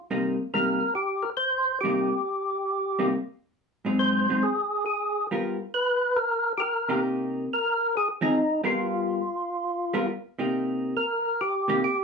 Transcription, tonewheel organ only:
0.54 A#4
0.95 G4
1.23 A#4
1.37 C5
1.81 G4
3.99 C5
4.43 G#4
4.86 G#4
5.74 B4
6.16 A#4
6.58 G4 A#4
7.53 A#4
7.97 G#4
8.22 D#4
8.65 F4
10.97 A#4
11.41 G4
11.84 G4

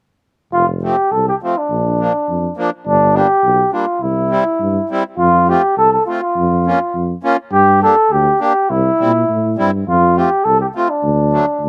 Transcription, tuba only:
0.53 F1
1.12 C2
1.70 A#1
2.29 F2
2.86 G1
3.44 B1
4.01 C2
4.60 G2
5.18 F2
5.77 C2
6.36 F2
6.95 F2
7.51 G2
8.11 D2
8.70 C2
9.01 A#2
9.29 A2
9.60 G2
9.88 F2
10.45 C2
11.03 D2
11.60 D2

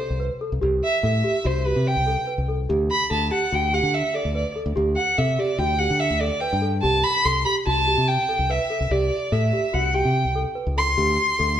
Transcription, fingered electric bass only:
0.10 C2
0.52 C2
0.62 C2
1.03 A2
1.45 C2
1.76 C3
1.96 C2
2.38 C2
2.70 D2
3.11 D2
3.52 D2
3.83 D3
4.25 D2
4.66 D2
4.77 D2
5.18 C3
5.58 D2
5.90 D3
6.11 D2
6.53 G2
6.84 C2
7.25 C2
7.67 C2
7.98 C3
8.39 C2
8.80 C2
8.91 C2
9.32 A2
9.74 C2
10.05 C3
10.25 C2
10.67 C#2
10.98 D2
11.40 D2

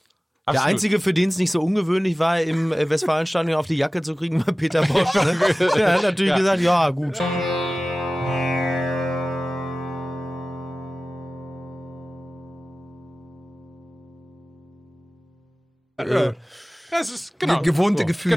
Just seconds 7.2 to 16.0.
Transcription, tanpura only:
Already playing: F2 C3 F3
7.35 F3
7.77 F2
8.20 C3

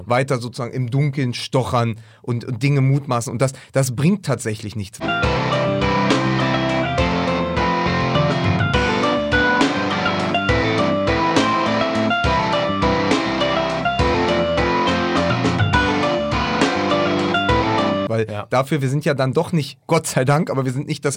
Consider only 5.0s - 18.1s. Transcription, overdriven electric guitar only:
5.23 E3 G3 C4 E4
5.83 E3 G3 C4 E4
6.11 E3 G3 C4 E4
6.41 E3 G3 C4 E4
6.99 F3 A3 C4 F4
7.57 F3 A3 C4 F4
7.86 F3 A3 C4 F4
8.16 F3 A3 C4 F4
8.74 D3 F3 B3 D4
9.32 D3 F3 B3 D4
9.62 D3 F3 B3 D4
9.91 D3 F3 B3 D4
10.49 E3 A3 C4 E4
11.07 E3 A3 C4 E4
11.37 E3 A3 C4 E4
11.66 E3 A3 C4 E4
12.24 E3 G3 C4 E4
12.83 E3 G3 C4 E4
13.12 E3 G3 C4 E4
13.41 E3 G3 C4 E4
13.99 F3 A3 C4 F4
14.57 F3 A3 C4 F4
14.86 F3 A3 C4 F4
15.15 F3 A3 C4 F4
15.74 D3 F3 B3 F4
16.33 D3 F3 B3 F4
16.62 D3 F3 B3 F4
16.91 D3 F3 B3 F4
17.49 E3 A3 C4 E4

